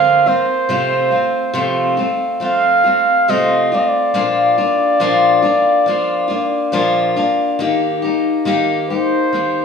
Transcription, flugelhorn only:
Already playing: F5
0.28 C5
2.45 F5
3.30 D#5
3.74 D5
3.79 D#5
3.88 D5
8.89 C5

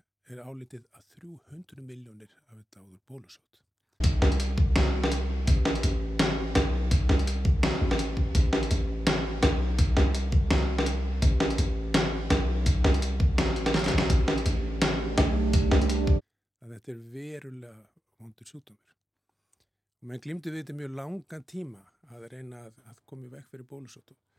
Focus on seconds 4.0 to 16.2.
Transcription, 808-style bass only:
Already playing: B1
4.22 C2
4.76 C2
5.47 A1
5.84 A1
6.55 B1
7.09 C2
7.81 A1
8.35 A1
8.71 A1
9.43 B1
9.97 C2
10.50 C2
11.22 A1
11.58 A1
12.30 B1
12.84 C2
13.38 A1
14.10 A1
14.46 A1
15.18 B1
15.71 C2

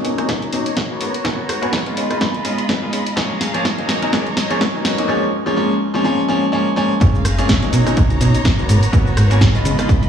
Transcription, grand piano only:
Already playing: F#3 A#3 C#4 D#4
0.17 F#3 A#3 C#4 D#4
0.52 F#3 A#3 C#4 D#4
0.90 A#3 B3 C#4 F#4
1.24 A#3 B3 C#4 F#4
1.62 A#3 B3 C#4 F#4
1.86 G#3 B3 D#4 F4
2.10 G#3 B3 D#4 F4
2.44 G#3 B3 D#4 F4
2.82 G#3 B3 D#4 F4
3.16 F3 G#3 A#3 C#4
3.54 F3 G#3 A#3 C#4
3.78 F#3 A#3 C#4 D#4
4.02 F#3 A#3 C#4 D#4
4.13 F3 G#3 A#3 C#4
4.50 F3 G#3 A#3 C#4
4.74 F#3 A#3 C#4 D#4
4.98 F#3 A#3 C#4 D#4
5.08 F3 G#3 A#3 C#4
5.46 F3 G#3 A#3 C#4
5.56 F3 G#3 A#3 C#4
5.94 F3 G#3 A#3 C#4
6.04 F3 G#3 A#3 C#4
6.29 F3 G#3 A#3 C#4
6.52 F3 G#3 A#3 C#4
6.76 F3 G#3 A#3 C#4
7.00 F3 G#3 A#3 C#4
7.38 F3 G#3 A#3 C#4
7.62 F#3 A#3 C#4 D#4
7.86 F#3 A#3 C#4 D#4
8.20 F#3 A#3 C#4 D#4
8.58 A#3 B3 C#4 F#4
8.92 A#3 B3 C#4 F#4
9.30 A#3 B3 C#4 F#4
9.55 G#3 B3 D#4 F4
9.78 G#3 B3 D#4 F4

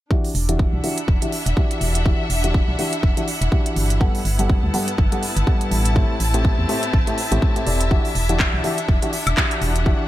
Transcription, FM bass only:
0.35 E1
0.73 B1
1.08 E1
1.46 E1
1.81 E1
2.30 E1
2.68 B1
3.03 E1
3.41 E1
3.76 G1
4.25 G1
4.63 D2
4.98 G1
5.37 G1
5.71 A1
6.20 A1
6.58 E2
6.93 A1
7.32 A1
7.67 E1
8.15 E1
8.54 B1
8.89 E1
9.27 E1
9.62 E1

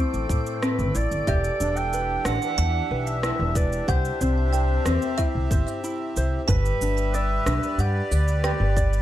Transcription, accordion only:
Already playing: A3 C4 A4
1.28 E3
1.60 D4
1.98 G4
2.45 E5
3.89 C3
4.45 C4
6.49 G3
7.11 B4
7.67 D5

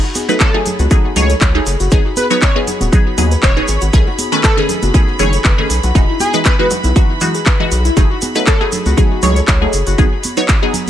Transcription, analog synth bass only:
0.79 C#2
1.16 C#2
1.41 C#2
1.66 F#1
1.80 F#1
1.92 G#1
2.81 D#1
3.18 D#2
3.43 D#1
3.68 G#1
3.82 G#1
3.93 B1
4.83 F#1
5.20 F#1
5.45 F#1
5.70 B1
5.83 B1
5.95 E1
6.84 B1
7.72 B1
7.97 F#1
8.86 C#2
9.23 C#2
9.48 C#2
9.73 F#1
9.87 F#1
9.98 G#1

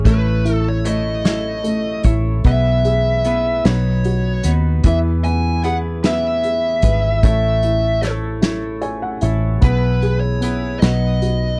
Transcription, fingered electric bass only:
0.05 A1
2.05 A1
2.45 B1
3.65 B1
4.45 D#2
4.84 E2
6.83 G#1
7.24 A1
9.23 A1
9.62 B1
10.82 B1

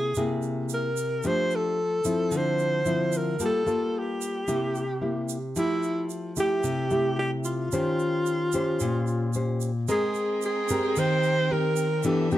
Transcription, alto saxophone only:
Already playing: G#4
0.74 A#4
1.27 C5
1.55 A4
2.37 C5
3.17 A#4
3.45 A4
3.99 G4
5.58 E4
6.40 G4
7.19 G4
7.45 F4
9.91 G#4
10.45 G#4
10.99 C5
11.52 A#4
12.06 A4
12.32 G4

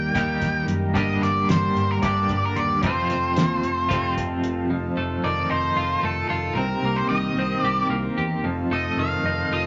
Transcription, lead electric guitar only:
Already playing: G5
0.96 D#5
1.23 D5
1.50 C5
1.91 A#4
2.03 D5
2.45 A#4
2.56 D5
2.83 C5
5.24 D5
5.51 C5
6.05 A4
6.29 A4
6.55 A#4
6.96 C5
7.09 D#5
7.62 D5
8.73 D#5
8.99 F5
9.53 D#5

